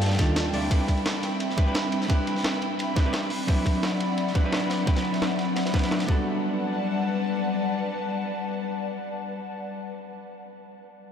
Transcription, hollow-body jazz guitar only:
Already playing: G3 D4 D#4 F4 A4
0.18 G3 D4 D#4 F4 A4
0.53 G3 C4 D4 E4 D5
0.70 G3 C4 D4 E4 B4
1.57 G3 C4 D4 E4 B4
1.66 G3 C4 D4 E4 B4
2.08 G3 C4 D4 E4 B4
2.96 G3 C4 D4 E4 B4
3.05 G3 C4 D4 E4 B4
3.47 F#3 C4 D4 E4 B4
4.34 F#3 C4 D4 E4 B4
4.43 F#3 C4 D4 E4 B4
4.86 F#3 C4 D4 E4 B4
5.73 F#3 C4 D4 E4 B4
6.07 G3 B3 D4 F#4 A4

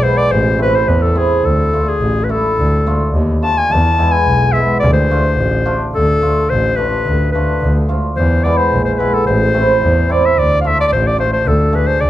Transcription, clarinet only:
0.03 C5
0.17 D5
0.31 C5
0.62 B4
0.75 C5
0.89 B4
1.02 A4
1.17 G#4
1.45 A4
1.88 G#4
2.24 B4
2.31 A4
3.43 A5
3.58 G#5
3.72 A5
4.12 G#5
4.52 E5
4.80 D5
4.93 C5
5.95 A4
6.50 C5
6.76 B4
7.32 B4
8.17 C5
8.44 D5
8.57 C5
8.85 C5
8.95 C5
8.99 B4
9.14 A4
9.27 C5
10.12 D5
10.26 E5
10.39 D5
10.61 F5
10.67 E5
10.81 D5
10.87 D5
10.92 C5
11.07 D5
11.20 C5
11.33 C5
11.48 A4
11.75 B4
11.87 C5
12.01 D5

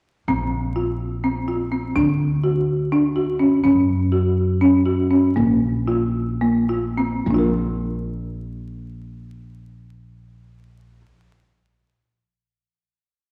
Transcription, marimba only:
0.28 C4
0.76 F4
1.24 C4
1.48 F4
1.72 C4
1.96 D4
2.44 F#4
2.92 D4
3.16 F#4
3.40 C#4
3.64 C#4
4.12 F#4
4.61 C#4
4.86 F#4
5.11 C#4
5.36 A#3
5.88 F4
6.41 A#3
6.69 F4
6.97 C4
7.26 A#3
7.31 D4 F4
7.38 A#4

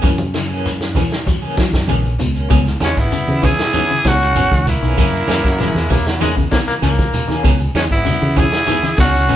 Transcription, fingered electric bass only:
0.04 F#2
1.58 F#3
1.74 F#2
1.89 A#1
2.20 C#2
2.51 C#2
2.82 E2
2.97 G#1
3.29 C#3
4.05 C#2
4.36 G#1
4.52 C#2
4.82 B1
4.98 F#2
5.29 F#2
5.45 F#2
5.75 E2
6.68 muted fingered electric bass stroke
6.82 C#2
7.45 C#2
7.75 E2
7.91 G#1
8.22 C#3
8.98 C#2
9.31 G#1

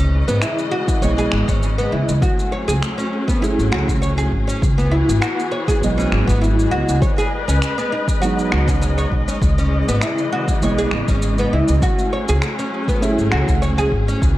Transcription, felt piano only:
1.01 E3 G#3 B3 D#5
3.40 A3 C#4 E4 G#4
5.80 F#3 G#3 B3
5.84 D#5
8.20 F#3 G#3 B3
8.24 D#4
10.60 E3 G#3 B3
10.64 D#5
13.00 A3 C#4 E4
13.04 G#4

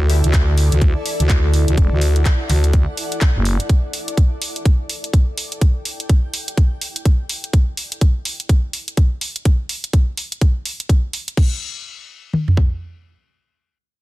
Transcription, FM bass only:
Already playing: D2
0.24 D2
0.72 D2
1.20 D2
1.68 D2
1.77 E1
1.92 D2
2.49 D2
3.36 F#1

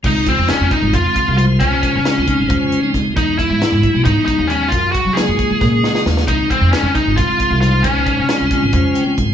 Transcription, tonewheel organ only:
0.03 C#3 F3 G#3 C4 D#4
0.25 C#3 F3 G#3 C4 F4
0.80 C#3 F3 G#3 C4 F4
1.36 C#3 F3 G#3 F4 C5
2.04 C#3 F3 G#3 C4 F4
2.24 C#3 F3 G#3 C4 D#4
2.47 C#3 F3 G#3 F4 C5
2.81 C#3 F3 G#3 C4 D#4
3.15 E3 F#3 G#3 B3 D#4
3.38 E3 F#3 G#3 B3 E4
3.93 E3 F#3 G#3 B3 D#4
4.48 E3 F#3 G#3 B3 D#4
5.15 C#3 F#3 G#3 A#3 F4
5.37 C#3 F#3 G#3 A#3 F4
5.59 C#3 F#3 G#3 A#3 C#4
5.83 D#5
5.92 C#3 F#3 G#3 A#3 F4
6.03 F5
6.26 C#3 F3 G#3 C4 D#4
6.48 C#3 F3 G#3 C4 D#4
7.05 C#3 F3 G#3 C4 F4
7.60 C#3 F3 G#3 D#4 C5
8.27 C#3 F3 G#3 C4 F4
8.50 C#3 F3 G#3 C4 F4
8.72 C#3 F3 G#3 F4 C5
8.95 G5
9.05 C#3 F3 G#3 C4 F4
9.17 G#5

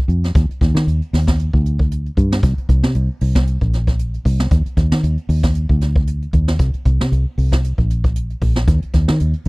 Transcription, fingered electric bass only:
0.08 F2
0.35 D#2
0.49 muted fingered electric bass stroke
0.61 D#2
0.75 D#3
0.87 D#2
1.13 D#2
1.54 D2
2.17 G2
2.43 C2
2.58 muted fingered electric bass stroke
2.69 C2
2.83 C3
2.95 C2
3.21 C2
3.61 A#1
4.25 C2
4.51 D#2
4.66 muted fingered electric bass stroke
4.77 D#2
4.92 D#3
5.03 D#2
5.29 D#2
5.69 D2
6.34 D#2
6.59 C2
6.75 muted fingered electric bass stroke
6.85 C2
7.00 C3
7.12 C2
7.38 C2
7.78 A#1
8.42 A#1
8.67 D#2
8.84 muted fingered electric bass stroke
8.94 D#2
9.09 D#3
9.21 D#2

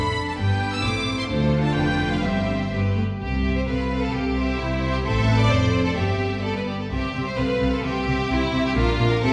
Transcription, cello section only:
Already playing: F2
0.40 G2
0.85 A2
1.31 D3
1.76 F2
2.24 G2
2.73 G2
3.21 C3
3.67 C3
4.14 C3
4.60 C3
5.05 A2
5.50 F2
5.96 G2
6.91 C3
7.15 C3
7.38 C3
7.61 C3
7.84 C3
8.07 C3
8.31 C3
8.53 C3
8.76 A#2
8.99 A#2
9.23 C3

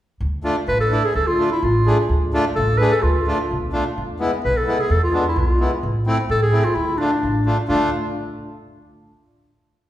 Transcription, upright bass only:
0.20 D2
0.67 A1
1.15 D2
1.63 A1
2.09 D2
2.56 A1
3.03 D2
3.51 B1
3.98 E2
4.45 B1
4.90 E2
5.36 B1
5.83 A1
6.29 A1
6.75 D2
7.23 A1
7.69 D2

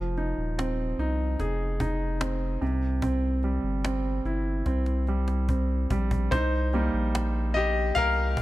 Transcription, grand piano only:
Already playing: F3
0.18 D#4
0.58 C4
0.99 D#4
1.40 G#4
1.80 D#4
2.21 C4
2.62 C3
3.03 C4
3.44 G3
3.85 C4
4.26 E4
4.66 C4
5.08 G3
5.49 C4
5.91 G3
6.31 D#4 C5
6.73 G3 A#3 D#4
7.54 G4 D#5
7.95 A#4 F5

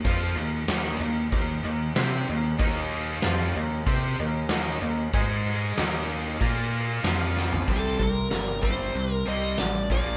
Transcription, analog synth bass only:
0.05 F2
0.36 D#2
0.68 D#2
1.00 D#2
1.32 D#2
1.65 D#2
1.96 C3
2.29 D#2
2.59 D#2
3.24 F2
3.56 D#2
3.87 C3
4.20 D#2
4.49 D#2
4.82 D#2
5.14 G#2
5.79 D#2
6.41 A#2
7.04 F2
7.68 C2
7.99 C2
8.32 G1
8.95 C2
9.28 C2
9.60 A1
9.91 A#1

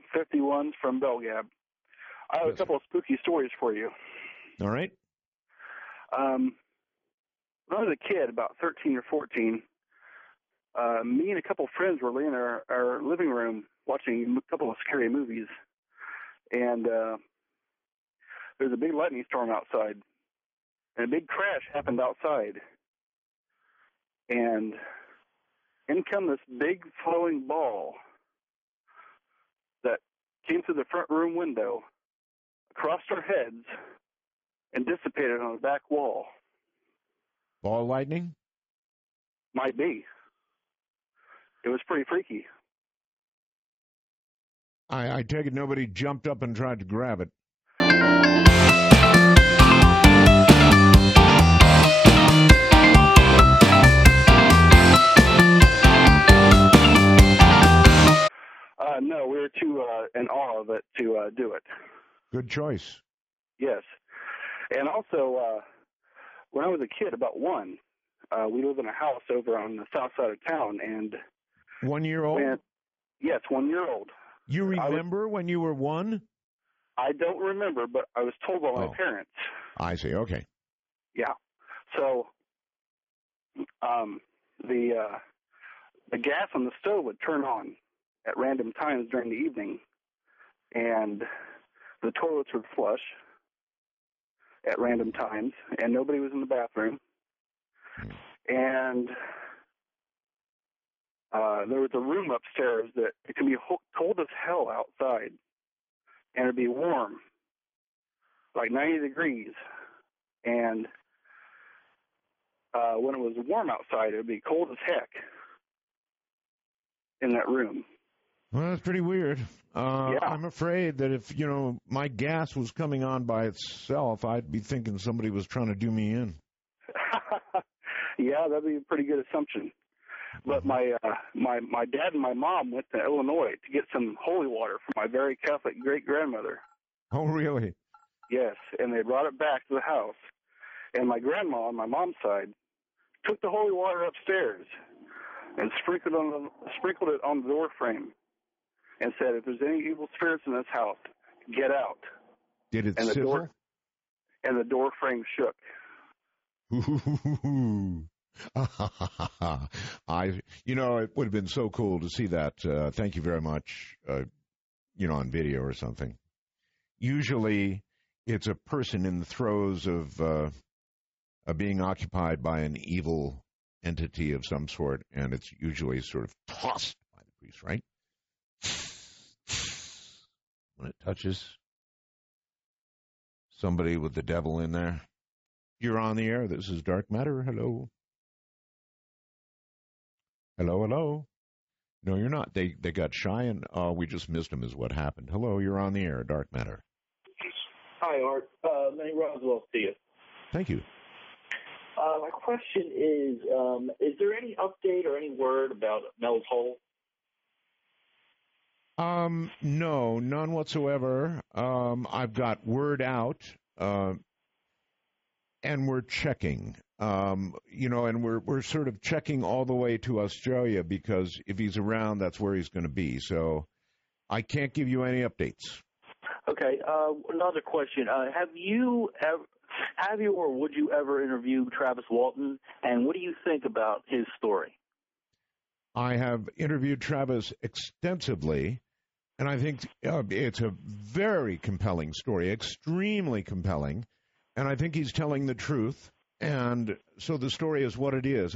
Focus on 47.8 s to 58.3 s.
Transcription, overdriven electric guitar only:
48.47 C3 F3 A3 C4
48.69 muted overdriven electric guitar stroke
48.91 C3 F3 A3 C4
49.14 muted overdriven electric guitar stroke
49.36 muted overdriven electric guitar stroke
49.59 C3 F3 A3 C4
49.82 muted overdriven electric guitar stroke
50.04 D3 G3 A#3 D4
50.26 muted overdriven electric guitar stroke
50.48 D3 G3 A#3 D4
50.71 muted overdriven electric guitar stroke
50.94 muted overdriven electric guitar stroke
51.16 D3 G3 A#3 D4
51.39 muted overdriven electric guitar stroke
51.60 D#3 G3 A#3 D#4
51.83 muted overdriven electric guitar stroke
52.05 D#3 G3 A#3 D#4
52.27 muted overdriven electric guitar stroke
52.50 muted overdriven electric guitar stroke
52.72 D#3 G3 A#3 D#4
52.94 muted overdriven electric guitar stroke
53.17 C3 G3 A#3 E4
53.39 muted overdriven electric guitar stroke
53.61 C3 G3 A#3 E4
53.83 muted overdriven electric guitar stroke
54.06 muted overdriven electric guitar stroke
54.27 C3 G3 A#3 E4
54.50 muted overdriven electric guitar stroke
54.72 C3 F3 A3 C4
54.95 muted overdriven electric guitar stroke
55.17 C3 F3 A3 C4
55.39 muted overdriven electric guitar stroke
55.62 muted overdriven electric guitar stroke
55.84 C3 F3 A3 C4
56.07 muted overdriven electric guitar stroke
56.29 D3 G3 A#3 D4
56.52 muted overdriven electric guitar stroke
56.74 D3 G3 A#3 D4
56.97 muted overdriven electric guitar stroke
57.18 muted overdriven electric guitar stroke
57.40 D3 G3 A#3 D4
57.64 muted overdriven electric guitar stroke
57.86 D#3 G3 A#3 D#4
58.08 muted overdriven electric guitar stroke

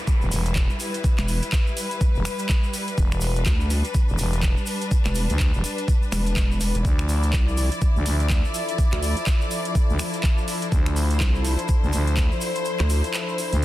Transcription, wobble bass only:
1.18 E1
3.46 D2
5.06 E1
6.12 E1
6.36 E1
6.75 E1
7.33 C2
8.93 D2
11.20 C2
12.80 D2

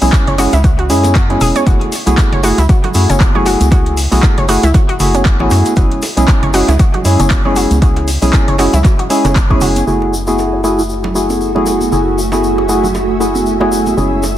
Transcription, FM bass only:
0.02 B1
0.27 F#1
0.53 C#2
0.90 F#2
1.41 E1
1.67 F#1
2.07 B1
2.33 F#1
2.58 C#2
2.95 F#2
3.09 F#1
3.61 C#2
4.12 B1
4.38 F#1
4.63 C#2
5.00 F#1
5.40 A1
5.51 F#2
5.77 F#1
6.17 B1
6.43 F#1
6.68 C#2
7.05 F#2
7.20 F#1
7.71 C#2
8.22 B1
8.48 F#1
8.73 C#2
9.25 F#1
9.61 F#1
9.87 F#1
11.92 F#1
13.97 F#1

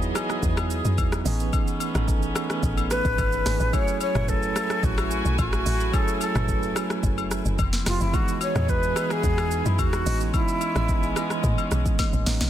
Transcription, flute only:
2.91 B4
3.74 C#5
4.01 C#5
4.29 A4
4.84 F#4
5.39 F#4
5.94 A4
6.22 A4
7.87 F4
8.01 E4
8.14 F#4
8.42 C#5
8.69 B4
9.11 G#4
9.66 E4
9.79 F#4
10.34 E4

